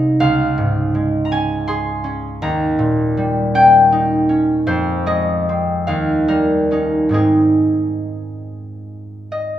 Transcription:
0.00 0.21 C2 soft
0.00 0.22 C3 soft
0.00 0.93 G#3 soft
0.00 0.21 C4 soft
0.00 0.22 D#4 soft
0.00 1.67 G#4 soft
0.00 0.22 C5 medium
0.00 0.21 D#5 medium
0.20 2.46 C#2 medium
0.20 2.46 F5 medium
0.58 2.46 G#2 soft
0.95 2.46 G#3 soft
1.25 1.36 A#5 medium
1.32 2.03 C#4 soft
1.32 2.46 G#5 medium
1.68 2.46 G#4 soft
1.68 2.95 C6 medium
2.04 3.54 C#4 soft
2.42 4.71 D#2 medium
2.42 4.71 A#5 medium
2.79 4.70 A#2 soft
3.17 4.71 G3 soft
3.55 4.28 C#4 soft
3.55 4.71 G5 medium
3.92 4.71 D#4 soft
4.29 4.71 C#4 soft
4.67 5.90 F2 medium
4.67 5.91 C5 medium
5.06 5.91 G#3 soft
5.06 6.45 D#5 medium
5.49 5.92 C4 soft
5.87 7.19 D#2 soft
5.87 7.19 F5 medium
6.28 7.19 G3 soft
6.28 7.18 A#4 medium
6.71 7.19 C#4 soft
6.71 7.12 D#4 soft
7.09 9.58 G#2 soft
7.09 9.58 G#3 soft
7.09 9.58 C4 soft
7.13 9.58 D#4 soft
7.13 9.58 G#4 soft
9.32 9.58 D#5 soft

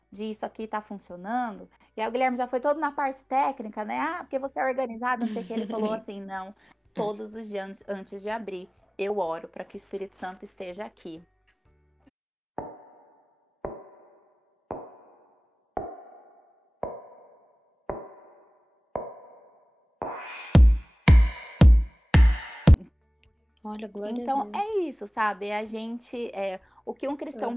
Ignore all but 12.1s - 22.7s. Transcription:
12.58 finger snap medium
13.65 finger snap medium
14.71 finger snap loud
15.77 finger snap loud
16.83 finger snap loud
17.89 finger snap loud
18.96 finger snap loud
20.02 finger snap loud
20.55 kick loud
21.08 finger snap medium
21.08 kick loud
21.61 kick loud
22.14 finger snap loud
22.14 kick loud
22.67 kick loud

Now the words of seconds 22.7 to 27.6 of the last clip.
Olha, glória Então é isso, sabe? A gente, é, o que um cristão uhum.